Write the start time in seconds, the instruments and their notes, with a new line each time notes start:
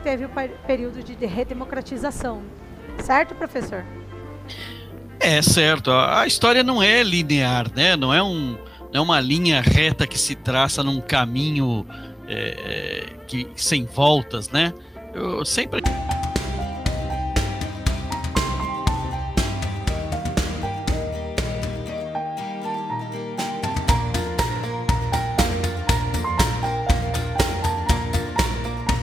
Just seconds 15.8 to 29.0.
15.84 upright bass C2, steel-string acoustic guitar C3 G3 C4 D#4 G4, upright piano G5, kick, floor tom
15.98 steel-string acoustic guitar C4 D#4 G4
16.09 steel-string acoustic guitar D#4, upright piano G5, floor tom
16.23 floor tom
16.36 upright bass C2, steel-string acoustic guitar C3 G3 C4 D#4 G4, kick, snare
16.58 upright bass D#2, steel-string acoustic guitar G3 C4, upright piano F5
16.63 steel-string acoustic guitar D#4 G4
16.73 steel-string acoustic guitar C4 D#4 G4
16.85 upright bass C2, steel-string acoustic guitar G2, upright piano D#5, kick, floor tom
16.98 steel-string acoustic guitar C4 D#4 G4
17.10 steel-string acoustic guitar G3 C4 D#4 G4, upright piano G5
17.36 upright bass G2, steel-string acoustic guitar C3 G3 C4 D#4 G4, kick, snare
17.61 steel-string acoustic guitar G3 C4 D#4 G4, floor tom
17.73 steel-string acoustic guitar C4 D#4 G4
17.86 upright bass C2, steel-string acoustic guitar C3 G3 C4 D#4 G4, kick, floor tom
17.98 steel-string acoustic guitar C4 D#4 G4
18.10 steel-string acoustic guitar D#4, upright piano A#5, floor tom
18.24 floor tom
18.35 upright bass C2, steel-string acoustic guitar C3 G3 C4 D#4 G4, upright piano C6, kick, snare
18.60 upright bass D#2, steel-string acoustic guitar G3 C4 D#4, upright piano C6
18.64 steel-string acoustic guitar G4
18.74 steel-string acoustic guitar C4 D#4 G4
18.86 upright bass C2, steel-string acoustic guitar G2, upright piano A5, kick, floor tom
18.99 steel-string acoustic guitar C4 D#4 G4
19.11 steel-string acoustic guitar G3 C4 D#4 G4, upright piano G5
19.37 upright bass G2, steel-string acoustic guitar C3 G3 C4 D#4 G4, kick, snare
19.61 steel-string acoustic guitar G3 C4 D#4 G4, floor tom
19.74 steel-string acoustic guitar C4 D#4 G4
19.87 upright bass D#2, steel-string acoustic guitar D#3 G3 A#3 D#4 G4, upright piano D#5, kick, floor tom
20.00 steel-string acoustic guitar A#3 D#4 G4
20.12 steel-string acoustic guitar A#3, upright piano F5, floor tom
20.25 floor tom
20.37 upright bass D#2, steel-string acoustic guitar D#3 G3 A#3 D#4 G4, kick, snare
20.62 upright bass G2, steel-string acoustic guitar G3 A#3 D#4 G4 A#4, upright piano G5
20.74 steel-string acoustic guitar A#3 D#4 G4
20.87 upright bass D#2, steel-string acoustic guitar A#2, upright piano D#5, kick, floor tom
20.99 steel-string acoustic guitar A#3 D#4 G4
21.12 steel-string acoustic guitar G3 A#3 D#4 G4
21.37 upright bass A#1, steel-string acoustic guitar D#3 G3 A#3 D#4 G4, upright piano D#5, kick, snare
21.62 steel-string acoustic guitar G3 A#3 D#4 G4, floor tom
21.73 steel-string acoustic guitar A#3 D#4 G4
21.86 steel-string acoustic guitar D#3 G3 A#3 D#4 G4, upright piano D#5
21.98 steel-string acoustic guitar A#3 D#4 G4
22.15 steel-string acoustic guitar A#3, upright piano G5
22.37 steel-string acoustic guitar D#3 G3 A#3 D#4 G4
22.61 steel-string acoustic guitar G3 A#3 D#4 G4 A#4, upright piano A5
22.74 steel-string acoustic guitar D#4 G4
22.78 steel-string acoustic guitar A#3
22.89 steel-string acoustic guitar A#2, upright piano A#5
22.99 steel-string acoustic guitar A#3 D#4 G4
23.12 steel-string acoustic guitar G3 A#3 D#4 G4
23.37 steel-string acoustic guitar D3 D#3 G3 A#3 D#4 G4, upright piano G5, snare
23.62 steel-string acoustic guitar C3 G3 A#3 D#4 G4, upright piano A5, mid tom
23.74 steel-string acoustic guitar A#3 D#4 G4, floor tom
23.87 grand piano A#1 A#2 F3 D4 A#4 D5, upright bass A#1, steel-string acoustic guitar A#2 D3 F3 A#3 D4 A#4, five-string banjo A#3, upright piano A#5, kick, floor tom, tambourine
24.14 upright bass F2, five-string banjo F4, floor tom, tambourine
24.25 steel-string acoustic guitar F3 A#3 D4 A#4
24.38 upright bass A#1, steel-string acoustic guitar A#2 D3 F3 A#3 D4 A#4, five-string banjo A#4, upright piano A#5, kick, snare, tambourine
24.63 steel-string acoustic guitar F3 A#3 D4 A#4, five-string banjo A#3, tambourine
24.88 upright bass A#1, upright piano A#5, kick, floor tom, tambourine
25.01 steel-string acoustic guitar F3 A#3 D4 A#4
25.12 steel-string acoustic guitar F3 A#3 D4 A#4, five-string banjo A#4, upright piano G5, floor tom, tambourine
25.38 upright bass F2, steel-string acoustic guitar A#2 D3 F3 A#3 D4 A#4, five-string banjo A#3, upright piano F5, kick, snare, tambourine
25.51 steel-string acoustic guitar F3 A#3 D4 A#4
25.63 five-string banjo F4, floor tom, tambourine
25.76 steel-string acoustic guitar F3 A#3 D4 A#4
25.87 grand piano A#1 A#2 F3 D4 A#4 D5, upright bass A#1, steel-string acoustic guitar A#2 D3 F3 A#3 D4 A#4, five-string banjo A#4, upright piano A#5, kick, floor tom, tambourine
26.13 upright bass F2, five-string banjo A#3, floor tom, tambourine
26.24 steel-string acoustic guitar D4 A#4, upright piano C6
26.28 steel-string acoustic guitar F3 A#3
26.38 upright bass A#1, steel-string acoustic guitar A#2 D3 F3 A#3 D4 A#4, five-string banjo F4, upright piano A#5, kick, snare, tambourine
26.63 steel-string acoustic guitar F3 A#3 D4 A#4, five-string banjo A#4, upright piano G5, tambourine
26.86 upright bass A#1, five-string banjo A#3, upright piano F5, kick, floor tom, tambourine
27.02 steel-string acoustic guitar F3 A#3 D4 A#4
27.14 steel-string acoustic guitar F3 A#3 D4, five-string banjo F4, floor tom, tambourine
27.18 steel-string acoustic guitar A#4
27.35 steel-string acoustic guitar A#2 D3, five-string banjo A#4, upright piano G5
27.39 upright bass F2, steel-string acoustic guitar F3 A#3 D4 A#4, kick, snare, tambourine
27.50 steel-string acoustic guitar F3 A#3 D4 A#4
27.62 five-string banjo A#3, upright piano A5, floor tom, tambourine
27.76 steel-string acoustic guitar F3 A#3 D4 A#4
27.86 grand piano A#1 A#2 F3 D4 A#4, upright bass A#1, steel-string acoustic guitar A#2 D3 F3 A#3 D4, five-string banjo A#3, upright piano A#5, kick, floor tom, tambourine
27.91 steel-string acoustic guitar A#4, grand piano D5
28.13 upright bass F2, five-string banjo F4, floor tom, tambourine
28.25 steel-string acoustic guitar F3 A#3 D4 A#4
28.36 upright bass A#1, steel-string acoustic guitar A#2 D3 F3 A#3, five-string banjo A#4, upright piano A#5, kick, snare, tambourine
28.40 steel-string acoustic guitar D4 A#4
28.64 steel-string acoustic guitar F3 A#3 D4 A#4, five-string banjo A#3, tambourine
28.77 steel-string acoustic guitar F3 A#3 D4 A#4
28.87 upright bass A#1, upright piano A#5, kick, floor tom, tambourine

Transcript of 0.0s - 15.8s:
teve o período de redemocratização. Certo, professor? É certo. A história não é linear, né? Não é, um, não é uma linha reta que se traça num caminho é, que, sem voltas, né? Eu, sempre